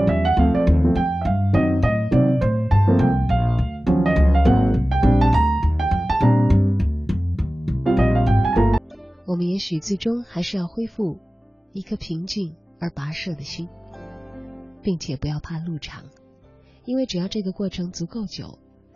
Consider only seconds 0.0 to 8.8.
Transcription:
Already playing: grand piano F3 G3 C#4
0.07 upright bass E2, grand piano E5
0.25 grand piano F#5
0.37 upright bass D2, grand piano F3 A3 C4 F5
0.55 grand piano D5, muted upright bass stroke
0.67 upright bass D#2
0.84 grand piano F3 A3 C4
0.95 upright bass F2, grand piano G5
1.21 upright bass G2, grand piano E5
1.26 grand piano F5
1.53 upright bass F#2, grand piano D#3 F#3 C4 D#5
1.82 upright bass A2, grand piano D#5
2.11 upright bass C3, grand piano D#3 F#3 C4 D5
2.41 upright bass A2, grand piano C5
2.71 upright bass G2, grand piano A5
2.87 grand piano F3 A3 A#3 C4
2.99 upright bass C2, grand piano G5
3.29 upright bass A#1, grand piano F5
3.58 upright bass D2
3.86 upright bass D#2, grand piano F3 F#3 C#4
4.06 grand piano D#5
4.16 upright bass C#2
4.35 grand piano F5
4.45 upright bass G#1, grand piano F#3 A#3 C4 F#5
4.74 upright bass C2
4.91 grand piano G5
5.02 upright bass A#1, grand piano G3 C4 D4
5.21 grand piano A5
5.33 upright bass D2, grand piano A#5
5.63 upright bass D#2
5.79 grand piano G5
5.91 upright bass F2
6.09 grand piano A5, muted upright bass stroke
6.21 upright bass A#2, grand piano G3 C4 D4 A#5
6.50 upright bass G2
6.80 upright bass D2
7.09 upright bass F2
7.39 upright bass D#2
7.68 upright bass C2
7.85 grand piano G3 C4 F4 F5
7.97 upright bass A#1, grand piano D#5
8.15 grand piano F5
8.26 upright bass G#1, grand piano G5
8.44 grand piano G#5, muted upright bass stroke
8.53 upright bass G1, grand piano A3 A#3 A5
8.57 grand piano F4 A#5
8.73 grand piano A5

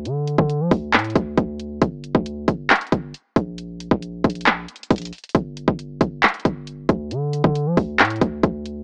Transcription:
0.05 808-style bass D3, closed hi-hat
0.27 closed hi-hat
0.38 808-style bass D3, kick
0.50 closed hi-hat
0.60 808-style bass F3
0.71 808-style bass D2, kick, open hi-hat
0.94 808-style bass A2, clap, closed hi-hat
0.99 closed hi-hat
1.05 closed hi-hat
1.10 closed hi-hat
1.16 808-style bass D2, kick, closed hi-hat
1.38 808-style bass D2, kick, closed hi-hat
1.60 closed hi-hat
1.82 808-style bass G1, kick, closed hi-hat
2.04 closed hi-hat
2.15 808-style bass D2, kick
2.26 closed hi-hat
2.48 808-style bass G1, kick, closed hi-hat
2.70 clap, closed hi-hat
2.75 closed hi-hat
2.81 closed hi-hat
2.87 closed hi-hat
2.92 808-style bass G1, kick, closed hi-hat
3.14 closed hi-hat
3.36 808-style bass A#1, kick, closed hi-hat
3.58 closed hi-hat
3.80 closed hi-hat
3.91 808-style bass A#1, kick
4.02 closed hi-hat
4.24 808-style bass A#1, kick, closed hi-hat
4.30 closed hi-hat
4.35 closed hi-hat
4.41 closed hi-hat
4.46 clap, closed hi-hat
4.68 closed hi-hat
4.76 closed hi-hat
4.83 closed hi-hat
4.90 808-style bass A#1, kick, closed hi-hat
4.96 closed hi-hat
4.98 closed hi-hat
5.02 closed hi-hat
5.05 closed hi-hat
5.07 closed hi-hat
5.13 closed hi-hat, open hi-hat
5.18 closed hi-hat
5.24 closed hi-hat
5.29 closed hi-hat
5.35 808-style bass G1, kick, closed hi-hat
5.57 closed hi-hat
5.68 808-style bass G1, kick
5.79 closed hi-hat
6.01 808-style bass G1, kick, closed hi-hat
6.23 clap, closed hi-hat
6.28 closed hi-hat
6.34 closed hi-hat
6.40 closed hi-hat
6.45 808-style bass G1, kick, closed hi-hat
6.67 closed hi-hat
6.89 808-style bass D2, kick, closed hi-hat
7.11 808-style bass D3, closed hi-hat
7.33 closed hi-hat
7.44 808-style bass D3, kick
7.55 closed hi-hat
7.66 808-style bass F3
7.77 808-style bass D2, kick, open hi-hat
7.99 808-style bass A2, clap, closed hi-hat
8.05 closed hi-hat
8.10 closed hi-hat
8.16 closed hi-hat
8.21 808-style bass D2, kick, closed hi-hat
8.43 808-style bass D2, kick, closed hi-hat
8.66 closed hi-hat

